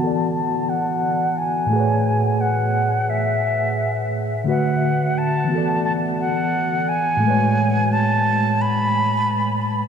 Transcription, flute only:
0.00 0.34 A5 medium
0.35 0.71 A5 loud
0.69 1.39 F#5 medium
1.38 2.42 G#5 loud
2.41 3.11 F#5 medium
3.10 4.13 E5 medium
4.49 5.19 F#5 medium
5.18 5.84 A5 medium
5.85 5.93 A5 medium
6.20 6.90 F#5 medium
6.89 7.94 G#5 loud
7.92 8.63 A5 medium
8.62 9.65 B5 medium

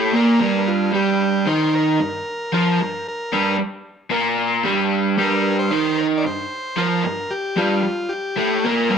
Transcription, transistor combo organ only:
0.00 0.15 G4 medium
0.16 0.70 A#4 loud
0.68 0.92 F4 medium
0.95 1.49 G4 loud
1.48 1.75 C5 medium
1.75 2.53 A#4 medium
2.54 3.07 A#4 medium
3.08 3.57 A#4 medium
5.21 5.57 A#4 loud
5.59 6.00 C5 loud
5.98 6.07 A#4 loud
6.18 6.25 D5 medium
6.26 6.81 C5 loud
6.78 7.33 A#4 loud
7.31 7.59 G4 loud
7.58 8.13 F4 medium
8.09 8.37 G4 medium
8.38 8.66 G4 medium
8.65 8.98 A#4 loud

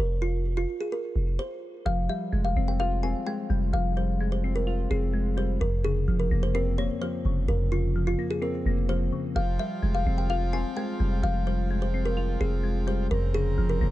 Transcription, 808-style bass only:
0.00 0.66 F1 loud
1.16 1.38 F1 loud
1.86 2.09 F1 loud
2.33 2.55 F1 loud
2.56 3.05 F1 loud
3.03 3.14 E1 loud
3.50 3.73 F1 loud
3.73 4.87 F1 loud
4.91 5.58 F1 loud
5.61 6.06 F1 loud
6.08 6.30 F1 loud
6.31 6.80 F1 loud
6.78 6.89 E1 loud
7.25 7.48 F1 loud
7.48 8.16 F1 loud
8.66 9.11 F1 loud
9.36 9.58 F1 loud
9.83 10.05 F1 loud
10.06 10.55 F1 loud
10.53 10.64 E1 loud
11.00 11.23 F1 loud
11.23 12.37 F1 loud
12.41 13.08 F1 loud
13.11 13.56 F1 loud
13.58 13.80 F1 loud
13.81 13.91 F1 loud

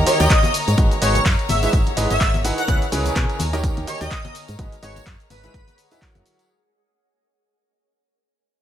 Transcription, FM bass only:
0.20 0.27 D#2 loud
0.68 0.75 G#2 medium
0.78 0.87 G#1 loud
1.02 1.19 G#1 loud
1.26 1.35 F#2 medium
1.49 1.67 G#1 medium
1.73 1.83 G#1 medium
1.97 2.06 G#1 loud
2.11 2.18 G#1 medium
2.21 2.52 G#1 medium
2.68 2.78 C#2 loud
2.92 3.10 C#2 loud
3.16 3.25 B2 medium
3.40 3.71 D#2 medium
3.77 3.84 D#2 loud
4.01 4.08 D#2 loud
4.49 4.56 G#2 medium
4.59 4.68 G#1 loud
4.83 5.00 G#1 loud
5.06 5.16 F#2 medium
5.30 5.48 G#1 medium
5.54 5.64 G#1 medium
6.15 6.22 F#1 medium

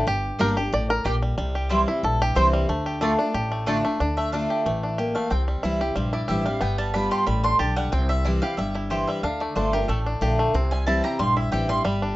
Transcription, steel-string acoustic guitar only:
0.07 0.69 G2 medium
0.39 0.56 G3 medium
0.39 0.56 A#3 loud
0.39 0.57 D4 loud
0.39 0.56 G4 loud
0.57 0.73 D4 medium
0.57 0.72 G4 medium
0.73 1.04 A2 loud
1.05 1.37 A#2 medium
1.38 2.01 C3 medium
1.71 1.87 E3 medium
1.71 1.88 G3 loud
1.71 1.88 C4 loud
1.71 1.87 E4 loud
1.88 2.04 C4 medium
1.88 2.03 E4 medium
2.04 2.66 G2 loud
2.36 2.67 E3 medium
2.36 2.68 G3 medium
2.36 2.68 C4 loud
2.36 2.68 E4 medium
2.69 3.00 D3 medium
3.01 3.18 D3 loud
3.01 3.19 A3 loud
3.01 3.19 D4 loud
3.01 3.18 F4 loud
3.19 3.35 D4 medium
3.19 3.34 F4 medium
3.34 3.97 A2 medium
3.67 3.84 D3 medium
3.67 3.84 A3 medium
3.67 3.84 D4 medium
3.67 3.83 F4 loud
3.84 4.00 D4 medium
3.84 3.99 F4 medium
4.01 4.32 D3 medium
4.33 4.64 D3 medium
4.33 4.64 A3 medium
4.33 4.64 D4 loud
4.33 4.65 F4 medium
4.66 4.97 E3 medium
4.99 5.30 A#3 medium
5.32 5.94 C3 medium
5.64 5.80 E3 medium
5.64 5.80 G3 medium
5.64 5.81 C4 medium
5.64 5.80 E4 loud
5.81 5.97 C4 soft
5.81 5.96 E4 medium
5.97 6.59 G2 loud
6.29 6.46 E3 medium
6.29 6.46 G3 medium
6.29 6.46 C4 loud
6.29 6.45 E4 medium
6.46 6.62 C4 soft
6.46 6.61 E4 medium
6.62 6.93 G3 medium
6.94 7.26 G3 loud
6.94 7.26 B3 medium
6.94 7.26 F4 loud
7.27 7.58 A2 medium
7.60 7.91 D3 medium
7.93 8.55 C3 medium
8.25 8.42 E3 medium
8.25 8.42 G3 medium
8.25 8.43 C4 loud
8.25 8.42 E4 loud
8.43 8.58 C4 soft
8.43 8.58 E4 medium
8.59 9.21 G2 medium
8.91 9.22 E3 medium
8.91 9.22 G3 medium
8.91 9.22 C4 medium
8.91 9.23 E4 loud
9.24 9.54 D3 medium
9.55 9.72 D3 medium
9.55 9.73 A3 loud
9.55 9.73 D4 loud
9.55 9.72 F4 loud
9.73 9.89 D4 soft
9.73 9.88 F4 medium
9.89 10.51 A2 loud
10.21 10.52 D3 loud
10.21 10.53 A3 medium
10.21 10.53 D4 loud
10.21 10.53 F4 medium
10.54 11.17 C3 medium
10.87 11.03 E3 medium
10.87 11.04 G3 loud
10.87 11.04 C4 loud
10.87 11.03 E4 loud
11.04 11.20 C4 medium
11.04 11.19 E4 medium
11.20 11.82 G2 loud
11.52 11.69 E3 medium
11.52 11.69 G3 medium
11.52 11.69 C4 loud
11.52 11.68 E4 loud
11.70 11.85 C4 medium
11.70 11.84 E4 medium
11.85 12.16 G3 medium

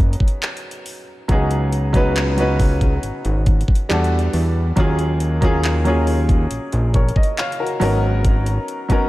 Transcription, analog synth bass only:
0.00 0.16 F#1 medium
1.29 2.99 C#2 loud
3.03 3.12 G#1 medium
3.25 3.64 G#1 medium
3.90 4.29 E2 loud
4.34 4.72 E2 medium
4.77 6.47 D#2 loud
6.51 6.60 A#1 soft
6.73 7.11 A#1 medium
7.81 8.59 G#1 loud

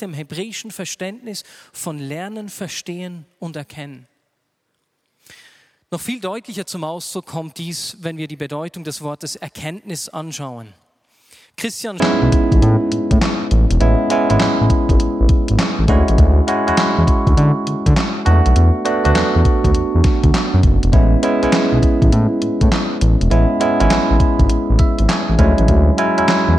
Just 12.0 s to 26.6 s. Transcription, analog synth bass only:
12.22 12.30 B1 medium
12.52 12.60 A1 medium
12.62 12.76 A2 loud
12.92 12.99 A2 soft
13.11 13.19 A2 medium
13.51 13.66 A1 medium
13.71 13.78 E1 loud
13.81 13.95 A1 loud
14.30 14.38 G#1 medium
14.41 14.48 A1 medium
14.61 14.68 A1 medium
14.90 14.97 G#1 medium
15.01 15.08 A1 soft
15.20 15.27 A1 medium
15.50 15.57 G#1 medium
15.79 15.86 A1 medium
15.88 16.03 D2 loud
16.09 16.16 A1 medium
16.19 16.41 D2 loud
16.68 16.72 E2 soft
16.98 17.05 E2 loud
17.27 17.35 D2 medium
17.37 17.52 D3 loud
17.67 17.75 D3 soft
17.87 17.94 D3 medium
18.27 18.41 E2 loud
18.46 18.54 B1 loud
18.56 18.71 E2 loud
19.05 19.13 D2 medium
19.15 19.23 E2 soft
19.35 19.43 E2 medium
19.65 19.72 D2 loud
19.75 19.83 E2 soft
19.95 20.02 E2 medium
20.24 20.31 D2 medium
20.54 20.61 F#2 medium
20.64 20.78 F#1 medium
20.83 20.91 E1 loud
20.93 21.16 A1 loud
21.43 21.47 B1 soft
21.72 21.80 B1 medium
22.02 22.10 A1 medium
22.12 22.27 A2 loud
22.42 22.50 A2 soft
22.62 22.69 A2 medium
23.01 23.16 A1 loud
23.21 23.28 E1 loud
23.31 23.46 A1 loud
23.81 23.88 G#1 medium
23.91 23.99 A1 soft
24.11 24.18 A1 medium
24.40 24.47 G#1 medium
24.50 24.58 A1 medium
24.70 24.77 A1 medium
24.99 25.07 G#1 medium
25.29 25.37 A1 medium
25.39 25.53 D2 loud
25.59 25.66 A1 loud
25.69 25.91 D2 loud
26.18 26.22 E2 medium
26.48 26.56 E2 loud

